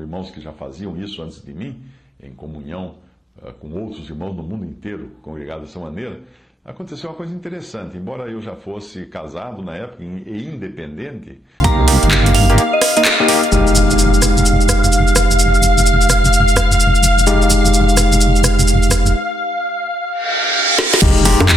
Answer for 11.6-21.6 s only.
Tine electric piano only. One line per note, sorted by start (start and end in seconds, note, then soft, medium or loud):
11.64 11.86 A#3 medium
11.64 11.86 D#4 medium
11.64 11.86 G4 loud
11.88 12.46 A#3 medium
11.88 12.46 D#4 medium
11.88 12.46 G4 medium
12.50 12.61 A#3 loud
12.50 12.61 D#4 medium
12.50 12.61 G4 loud
12.97 13.03 A#3 medium
12.97 13.03 D#4 medium
12.97 13.03 A#4 medium
13.20 13.26 A#3 medium
13.20 13.26 D#4 medium
13.20 13.26 G4 medium
13.28 13.40 A#3 medium
13.28 13.40 D#4 medium
13.28 13.40 G4 medium
13.52 17.25 G#3 medium
13.52 17.25 D#4 medium
13.52 17.25 G4 medium
17.27 19.14 G#3 medium
17.27 19.14 D#4 medium
17.27 19.14 G4 medium
21.02 21.23 G#3 medium
21.02 21.23 D#4 medium
21.02 21.23 G4 loud
21.25 21.56 G#3 medium
21.25 21.56 D#4 medium
21.25 21.56 G4 medium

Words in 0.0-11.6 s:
irmãos que já faziam isso antes de mim, em comunhão uh, com outros irmãos no mundo inteiro congregados dessa maneira. Aconteceu uma coisa interessante. Embora eu já fosse casado na época e independente,